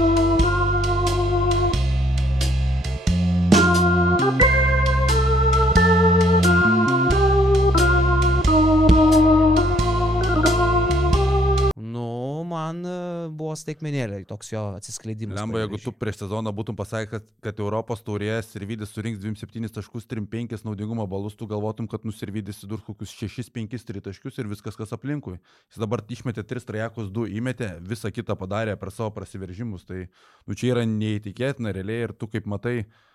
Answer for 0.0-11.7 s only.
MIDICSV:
0, 0, Header, 1, 4, 480
1, 0, Start_track
1, 0, Tempo, 670391
1, 283, Time_signature, 4, 2, 24, 8
1, 8386, End_track
2, 0, Start_track
2, 0, Title_t, "Tonewheel organ"
2, 0, Program_c, 0, 16
2, 0, Note_on_c, 0, 64, 71
2, 309, Note_off_c, 0, 64, 0
2, 311, Note_on_c, 0, 65, 68
2, 1228, Note_off_c, 0, 65, 0
2, 2533, Note_on_c, 0, 65, 91
2, 3020, Note_on_c, 0, 67, 74
2, 3022, Note_off_c, 0, 65, 0
2, 3074, Note_off_c, 0, 67, 0
2, 3149, Note_on_c, 0, 71, 65
2, 3169, Note_on_c, 0, 72, 81
2, 3173, Note_off_c, 0, 71, 0
2, 3646, Note_on_c, 0, 69, 75
2, 3661, Note_off_c, 0, 72, 0
2, 4096, Note_off_c, 0, 69, 0
2, 4128, Note_on_c, 0, 69, 87
2, 4578, Note_off_c, 0, 69, 0
2, 4615, Note_on_c, 0, 65, 78
2, 5098, Note_on_c, 0, 67, 83
2, 5104, Note_off_c, 0, 65, 0
2, 5509, Note_off_c, 0, 67, 0
2, 5546, Note_on_c, 0, 64, 55
2, 5572, Note_off_c, 0, 64, 0
2, 5581, Note_on_c, 0, 65, 74
2, 6025, Note_off_c, 0, 65, 0
2, 6067, Note_on_c, 0, 63, 74
2, 6354, Note_off_c, 0, 63, 0
2, 6379, Note_on_c, 0, 63, 87
2, 6851, Note_on_c, 0, 65, 77
2, 6866, Note_off_c, 0, 63, 0
2, 7311, Note_on_c, 0, 66, 63
2, 7312, Note_off_c, 0, 65, 0
2, 7361, Note_off_c, 0, 66, 0
2, 7367, Note_on_c, 0, 65, 67
2, 7404, Note_off_c, 0, 65, 0
2, 7416, Note_on_c, 0, 63, 62
2, 7451, Note_off_c, 0, 63, 0
2, 7470, Note_on_c, 0, 65, 65
2, 7479, Note_on_c, 0, 63, 56
2, 7489, Note_off_c, 0, 65, 0
2, 7497, Note_on_c, 0, 65, 70
2, 7499, Note_off_c, 0, 63, 0
2, 7974, Note_on_c, 0, 67, 72
2, 7986, Note_off_c, 0, 65, 0
2, 8386, Note_off_c, 0, 67, 0
2, 8386, End_track
3, 0, Start_track
3, 0, Title_t, "Tonewheel organ"
3, 0, Program_c, 1, 16
3, 0, Note_on_c, 1, 30, 65
3, 253, Note_off_c, 1, 30, 0
3, 279, Note_on_c, 1, 31, 72
3, 1212, Note_off_c, 1, 31, 0
3, 1239, Note_on_c, 1, 36, 75
3, 2011, Note_off_c, 1, 36, 0
3, 2040, Note_on_c, 1, 36, 34
3, 2121, Note_off_c, 1, 36, 0
3, 2198, Note_on_c, 1, 41, 69
3, 2971, Note_off_c, 1, 41, 0
3, 2998, Note_on_c, 1, 48, 61
3, 3150, Note_off_c, 1, 48, 0
3, 3159, Note_on_c, 1, 36, 82
3, 4093, Note_off_c, 1, 36, 0
3, 4119, Note_on_c, 1, 41, 80
3, 4733, Note_off_c, 1, 41, 0
3, 4757, Note_on_c, 1, 45, 55
3, 4909, Note_off_c, 1, 45, 0
3, 4919, Note_on_c, 1, 48, 64
3, 5070, Note_off_c, 1, 48, 0
3, 5081, Note_on_c, 1, 36, 79
3, 6015, Note_off_c, 1, 36, 0
3, 6045, Note_on_c, 1, 30, 78
3, 6977, Note_off_c, 1, 30, 0
3, 7008, Note_on_c, 1, 33, 79
3, 7777, Note_off_c, 1, 33, 0
3, 7799, Note_on_c, 1, 37, 63
3, 7952, Note_off_c, 1, 37, 0
3, 7966, Note_on_c, 1, 36, 76
3, 8386, Note_off_c, 1, 36, 0
3, 8386, End_track
4, 0, Start_track
4, 0, Title_t, "Drums"
4, 118, Note_on_c, 9, 51, 42
4, 190, Note_off_c, 9, 51, 0
4, 281, Note_on_c, 9, 36, 30
4, 281, Note_on_c, 9, 51, 48
4, 352, Note_off_c, 9, 51, 0
4, 353, Note_off_c, 9, 36, 0
4, 598, Note_on_c, 9, 51, 40
4, 670, Note_off_c, 9, 51, 0
4, 763, Note_on_c, 9, 44, 49
4, 763, Note_on_c, 9, 51, 50
4, 834, Note_off_c, 9, 44, 0
4, 834, Note_off_c, 9, 51, 0
4, 1082, Note_on_c, 9, 51, 42
4, 1153, Note_off_c, 9, 51, 0
4, 1241, Note_on_c, 9, 51, 47
4, 1242, Note_on_c, 9, 36, 27
4, 1313, Note_off_c, 9, 51, 0
4, 1314, Note_off_c, 9, 36, 0
4, 1558, Note_on_c, 9, 51, 37
4, 1629, Note_off_c, 9, 51, 0
4, 1724, Note_on_c, 9, 44, 52
4, 1724, Note_on_c, 9, 51, 53
4, 1796, Note_off_c, 9, 44, 0
4, 1796, Note_off_c, 9, 51, 0
4, 2036, Note_on_c, 9, 51, 40
4, 2107, Note_off_c, 9, 51, 0
4, 2197, Note_on_c, 9, 51, 50
4, 2200, Note_on_c, 9, 36, 29
4, 2269, Note_off_c, 9, 51, 0
4, 2271, Note_off_c, 9, 36, 0
4, 2519, Note_on_c, 9, 51, 62
4, 2521, Note_on_c, 9, 38, 73
4, 2591, Note_off_c, 9, 51, 0
4, 2593, Note_off_c, 9, 38, 0
4, 2678, Note_on_c, 9, 44, 49
4, 2750, Note_off_c, 9, 44, 0
4, 2999, Note_on_c, 9, 51, 37
4, 3071, Note_off_c, 9, 51, 0
4, 3158, Note_on_c, 9, 51, 52
4, 3160, Note_on_c, 9, 36, 29
4, 3230, Note_off_c, 9, 51, 0
4, 3232, Note_off_c, 9, 36, 0
4, 3479, Note_on_c, 9, 51, 37
4, 3551, Note_off_c, 9, 51, 0
4, 3640, Note_on_c, 9, 44, 47
4, 3640, Note_on_c, 9, 51, 56
4, 3712, Note_off_c, 9, 44, 0
4, 3712, Note_off_c, 9, 51, 0
4, 3958, Note_on_c, 9, 51, 43
4, 4030, Note_off_c, 9, 51, 0
4, 4120, Note_on_c, 9, 51, 55
4, 4122, Note_on_c, 9, 36, 30
4, 4192, Note_off_c, 9, 51, 0
4, 4193, Note_off_c, 9, 36, 0
4, 4443, Note_on_c, 9, 51, 41
4, 4515, Note_off_c, 9, 51, 0
4, 4603, Note_on_c, 9, 44, 52
4, 4603, Note_on_c, 9, 51, 57
4, 4675, Note_off_c, 9, 44, 0
4, 4675, Note_off_c, 9, 51, 0
4, 4927, Note_on_c, 9, 51, 38
4, 4998, Note_off_c, 9, 51, 0
4, 5085, Note_on_c, 9, 36, 29
4, 5087, Note_on_c, 9, 51, 50
4, 5156, Note_off_c, 9, 36, 0
4, 5159, Note_off_c, 9, 51, 0
4, 5403, Note_on_c, 9, 51, 36
4, 5474, Note_off_c, 9, 51, 0
4, 5567, Note_on_c, 9, 44, 60
4, 5567, Note_on_c, 9, 51, 55
4, 5639, Note_off_c, 9, 44, 0
4, 5639, Note_off_c, 9, 51, 0
4, 5885, Note_on_c, 9, 51, 41
4, 5957, Note_off_c, 9, 51, 0
4, 6046, Note_on_c, 9, 51, 52
4, 6047, Note_on_c, 9, 36, 29
4, 6117, Note_off_c, 9, 51, 0
4, 6118, Note_off_c, 9, 36, 0
4, 6366, Note_on_c, 9, 36, 74
4, 6366, Note_on_c, 9, 51, 66
4, 6437, Note_off_c, 9, 36, 0
4, 6438, Note_off_c, 9, 51, 0
4, 6527, Note_on_c, 9, 44, 58
4, 6598, Note_off_c, 9, 44, 0
4, 6848, Note_on_c, 9, 51, 39
4, 6919, Note_off_c, 9, 51, 0
4, 7008, Note_on_c, 9, 36, 27
4, 7008, Note_on_c, 9, 51, 51
4, 7079, Note_off_c, 9, 36, 0
4, 7080, Note_off_c, 9, 51, 0
4, 7327, Note_on_c, 9, 51, 37
4, 7399, Note_off_c, 9, 51, 0
4, 7488, Note_on_c, 9, 44, 57
4, 7488, Note_on_c, 9, 51, 59
4, 7559, Note_off_c, 9, 44, 0
4, 7559, Note_off_c, 9, 51, 0
4, 7809, Note_on_c, 9, 51, 42
4, 7881, Note_off_c, 9, 51, 0
4, 7968, Note_on_c, 9, 36, 31
4, 7968, Note_on_c, 9, 51, 48
4, 8040, Note_off_c, 9, 36, 0
4, 8040, Note_off_c, 9, 51, 0
4, 8288, Note_on_c, 9, 51, 40
4, 8360, Note_off_c, 9, 51, 0
4, 8386, End_track
0, 0, End_of_file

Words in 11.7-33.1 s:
nu, man e, buvo staigmenėlė toks jo atsiskleidimas. Lemba, jeigu tu prieš sezoną būtum pasakęs, kad, kad Europos taurės ir Vydis surinks 27 taškus, 3-5 naudingumo balus, tu galvotum, kad nusirvydis įdur kokius 6-5 tritaškius ir viskas kas aplinkui. Jis dabar išmetė 3 trajekus, 2 įmetė, visą kitą padarė per savo prasiveržimus. Tai nu, čia yra neįtikėtina realiai ir tu kaip matai,